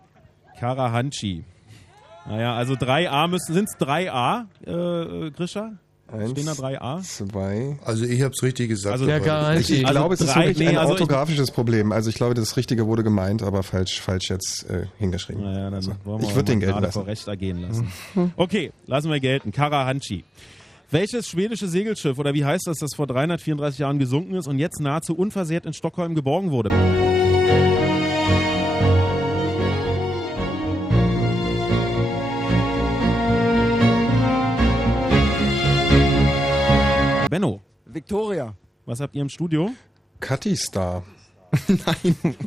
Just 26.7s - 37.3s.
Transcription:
26.70 F#1 F#2 C#3 A#3 F#4 A#4 C#5 F#5 A#5
26.97 F#1 F#2 A#4
27.22 F#1 F#2 F#4 A#4
27.48 F#1 F#2 A#4 C#5
27.75 F#1 F#2 D#4 A#4 D#5
28.26 F#1 F#2 A#4 C#5
28.53 F#1 F#2 A#4
28.79 F#1 F#2 C#4 A#4 C#5
29.06 F#1 F#2 A#4
29.30 F#1 F#2 D#4 F#4 A#4
29.35 D#5
29.44 F4 F5
29.57 F#1 F#2 F#4 A#4 C#5 F#5
29.70 G#4 G#5
29.83 F#1 F#2 F4 A#4
29.88 F5
29.96 F#4 F#5
30.11 F4 F5
30.23 D#4
30.27 D#5
30.36 F#1 F#2 C#4 A#4 C#5
30.52 D#4 D#5
30.64 F#1 F#2 A#4
30.71 C#4 C#5
30.89 A#1 A#2 C#3 A#3 F4 A#4 C#5 F5 A#5
30.93 F5
31.17 A#1 A#2 A#4
31.43 A#1 A#2 F4 A#4
31.69 A#1 A#2 A#4 C#5
31.95 A#1 A#2 C#4 A#4 C#5
32.48 A#1 A#2 A#4 C#5
32.74 A#1 A#2 A#4
33.01 A#1 A#2 A#3 A#4 C#5
33.28 A#1 A#2 A#4
33.53 A#1 A#2 F4 A#4
33.80 A#1 A#2 A#4 C#5
34.06 A#1 A#2 C4 A#4 C5
34.58 A#1 A#2 C4 A#4 C5 C#5
34.77 C#4 C#5
34.84 A#1 A#2 A#4
34.93 C4 C5
35.09 C#2 C#3 G#3 F4 G#4 C#5 F5
35.37 C#2 C#3 G#4
35.63 C#2 C#3 F4 G#4
35.89 C#2 C#3 G#4 C#5
36.15 C#2 C#3 C#4 G#4 C#5
36.69 C#2 C#3 G#4 C#5
36.95 C#2 C#3 G#4
37.20 C#2 C#3 G#3 G#4 C#5

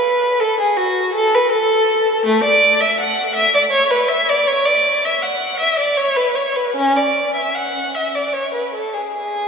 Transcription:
Already playing: B4
0.40 A4
0.60 G#4
0.77 F#4
1.15 A4
1.34 B4
1.52 A4
2.26 A3
2.43 D5
2.81 E5
3.00 F#5
3.35 E5
3.55 D5
3.71 C#5
3.90 B4
4.08 E5
4.29 D5
4.47 C#5
4.65 D5
5.05 E5
5.22 F#5
5.60 E5
5.79 D5
5.97 C#5
6.16 B4
6.35 C#5
6.56 B4
6.76 C#4
6.97 D5
7.35 E5
7.55 F#5
7.94 E5
8.15 D5
8.33 C#5
8.54 B4
8.74 A4
8.93 G#4
9.14 G#4

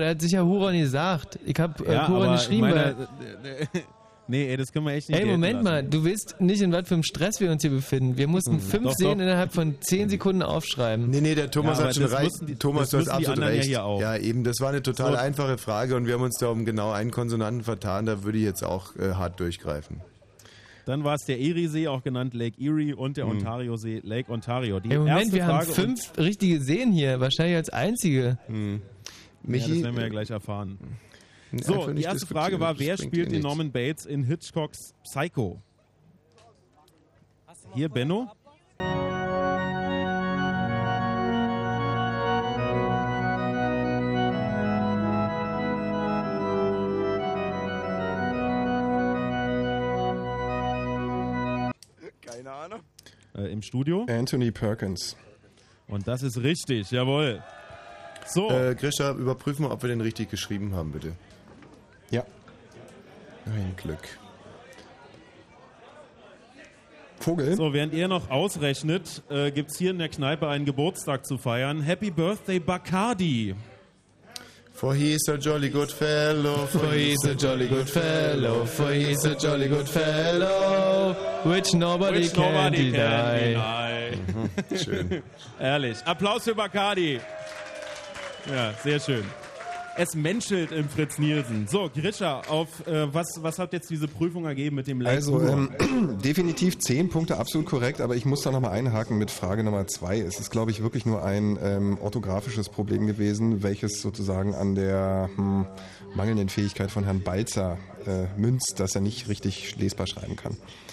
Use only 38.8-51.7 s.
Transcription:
Already playing: F#1 F#2 A#5
38.86 C#3
38.94 C#5
39.10 F#5
39.25 C#5
39.33 C#3
39.41 F#5
39.56 F#1 F#2 A#5
39.73 F#5
39.81 C#4
39.89 A#5
40.04 F#5
40.20 C#5
40.28 C#3
40.36 F#5
40.52 A#1 A#2 F#5
40.68 C#5
40.76 A#3
40.84 F#5
41.00 C#5
41.15 F#4
41.24 A#3
41.32 F#5
41.48 A#1 A#2 C#5
41.63 F#5
41.71 C#4
41.79 C#5
41.94 F#5
42.10 C#5
42.19 A#3
42.26 F#5
42.41 B1 B2 F#5
42.57 D#5
42.65 F#3
42.73 B4
42.89 F#5
43.04 B4
43.12 F#3
43.21 F#5
43.36 B1 B2 D#5
43.53 F#5
43.61 D#4
43.68 D#5
43.84 F#5
44.00 B4
44.07 F#3
44.15 F#5
44.31 G#1 G#2 E5
44.48 B4
44.56 G#3
44.64 E5
44.80 B4
44.95 E4
45.03 G#3
45.12 E5
45.28 G#1 G#2 B4
45.44 E5
45.52 B3
45.60 B4
45.76 E5
45.92 B4
45.99 G#3
46.07 E5
46.23 G1 G2 E5
46.39 B4
46.47 G3
46.55 E5
46.71 B4
46.87 E4
46.95 G3
47.03 E5
47.19 F#1 F#2 F#5
47.35 D#5
47.51 B4
47.67 F#1 F#2 F#5
47.83 E5
47.99 A#4
48.16 B1 B2 F#5
48.32 D#5
48.41 F#3
48.48 B4
48.65 F#5
48.82 B4
48.90 F#3
48.98 F#5
49.14 B1 B2 D#5
49.30 F#5
49.39 B3
49.46 D#5
49.63 F#5
49.79 B4
49.88 F#3
49.96 F#5
50.12 B1 B2
50.24 B3
50.36 B4
50.48 D#5
50.61 F#5
50.73 D#5
50.84 B4
50.96 F#4
51.08 F#3
51.20 B3
51.33 B4
51.44 D#5
51.56 F#5
51.68 D#5

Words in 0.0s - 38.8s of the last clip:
Der hat sicher Huron gesagt. Ich habe äh, Ja, Huron geschrieben. meine, nee, ey, das können wir echt nicht ey, Moment lassen. mal. Du weißt nicht, in was für einem Stress wir uns hier befinden. Wir mussten fünf Mhm. Doch, Seen doch. innerhalb von zehn Sekunden aufschreiben. Nee, nee, der Thomas Ja, hat schon das recht. die- Thomas, das du hast absolut ja recht. auch. Ja, eben, das war eine total So. einfache Frage und wir haben uns da um genau einen Konsonanten vertan. Da würde ich jetzt auch äh, hart durchgreifen. Dann war es der Erie-See, auch genannt Lake Erie, und der Mhm. Ontario-See, Lake Ontario. Die Ey, Moment, erste wir haben Frage fünf richtige Seen hier. Wahrscheinlich als einzige. Und, Michi, ja, das werden wir ja gleich erfahren. Einfach So, die erste Frage war, wer spielt den. Norman Bates in Hitchcocks Psycho? Hier Benno